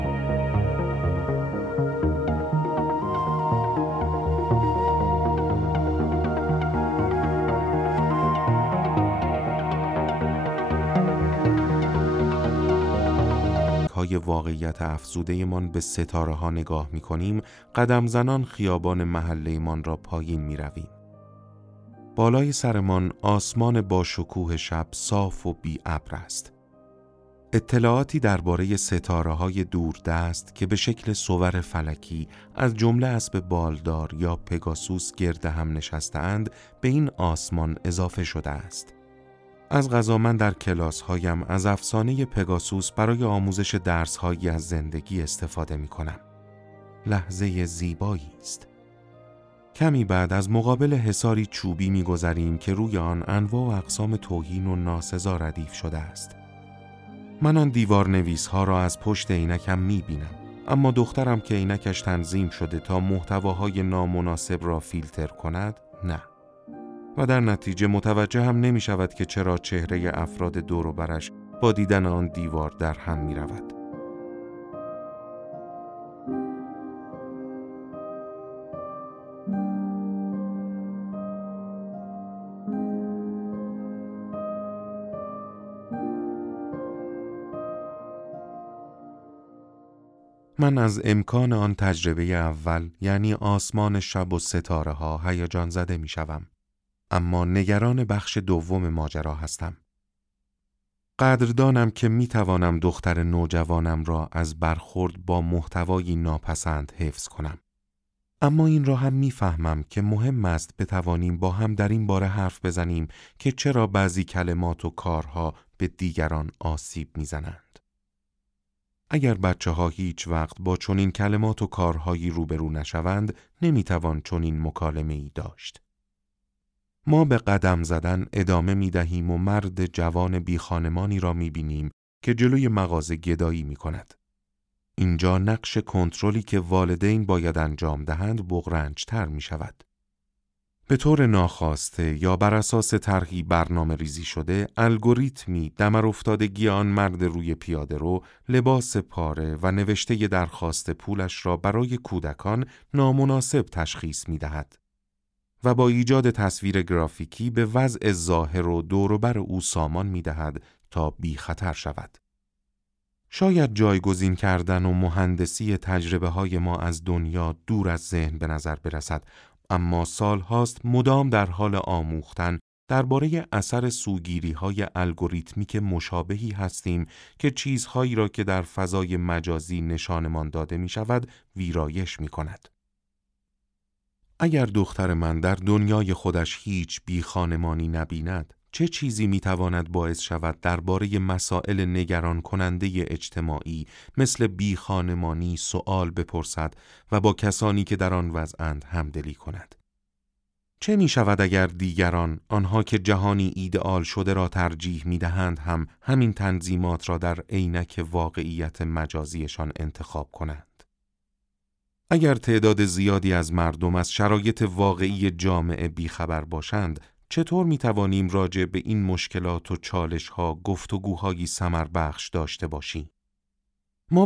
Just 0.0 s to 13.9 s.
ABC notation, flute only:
X:1
M:4/4
L:1/16
Q:1/4=121
K:Ebm
V:1 name="Flute"
z16 | z2 a2 b4 =c'3 b3 a2 | b12- b2 z2 | z6 a2 g a3 b2 a2 |
b =c'3 b2 a2 g2 f4 z2 | z16 | z12 z2 e2 |]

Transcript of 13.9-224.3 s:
های واقعیت افزوده من به ستاره ها نگاه می کنیم قدم زنان خیابان محله من را پایین می رویم. بالای سرمان آسمان با شکوه شب صاف و بی ابر است. اطلاعاتی درباره ستاره های دوردست که به شکل صور فلکی از جمله اسب بالدار یا پگاسوس گرد هم نشستهاند به این آسمان اضافه شده است. از غذا من در کلاس هایم از افسانه پگاسوس برای آموزش درس هایی از زندگی استفاده می کنم. لحظه زیبایی است. کمی بعد از مقابل حساری چوبی میگذریم که روی آن انواع و اقسام توهین و ناسزا ردیف شده است. من آن دیوار نویس ها را از پشت عینکم می بینم. اما دخترم که عینکش تنظیم شده تا محتواهای نامناسب را فیلتر کند نه و در نتیجه متوجه هم نمی شود که چرا چهره افراد دور و برش با دیدن آن دیوار در هم می رود. من از امکان آن تجربه اول یعنی آسمان شب و ستاره ها هیجان زده می شوم. اما نگران بخش دوم ماجرا هستم. قدردانم که می توانم دختر نوجوانم را از برخورد با محتوایی ناپسند حفظ کنم. اما این را هم می‌فهمم که مهم است بتوانیم با هم در این باره حرف بزنیم که چرا بعضی کلمات و کارها به دیگران آسیب می‌زنند. اگر بچه ها هیچ وقت با چنین کلمات و کارهایی روبرو نشوند نمی‌توان چنین مکالمه ای داشت. ما به قدم زدن ادامه می دهیم و مرد جوان بی خانمانی را می بینیم که جلوی مغازه گدایی می کند. اینجا نقش کنترلی که والدین باید انجام دهند بغرنجتر می شود. به طور ناخواسته یا بر اساس طرحی برنامه ریزی شده الگوریتمی دمر افتادگی آن مرد روی پیاده رو لباس پاره و نوشته درخواست پولش را برای کودکان نامناسب تشخیص می دهد. و با ایجاد تصویر گرافیکی به وضع ظاهر و دوروبر او سامان می دهد تا بی خطر شود. شاید جایگزین کردن و مهندسی تجربه های ما از دنیا دور از ذهن به نظر برسد اما سال هاست مدام در حال آموختن درباره اثر سوگیری های الگوریتمیک مشابهی هستیم که چیزهایی را که در فضای مجازی نشانمان داده می شود ویرایش می کند. اگر دختر من در دنیای خودش هیچ بی خانمانی نبیند، چه چیزی می تواند باعث شود درباره مسائل نگران کننده اجتماعی مثل بی خانمانی سوال بپرسد و با کسانی که در آن وضعند همدلی کند؟ چه می شود اگر دیگران آنها که جهانی ایدئال شده را ترجیح می دهند هم همین تنظیمات را در عینک واقعیت مجازیشان انتخاب کنند؟ اگر تعداد زیادی از مردم از شرایط واقعی جامعه بیخبر باشند چطور می توانیم راجع به این مشکلات و چالش ها گفتگوهایی سمر بخش داشته باشیم؟ ما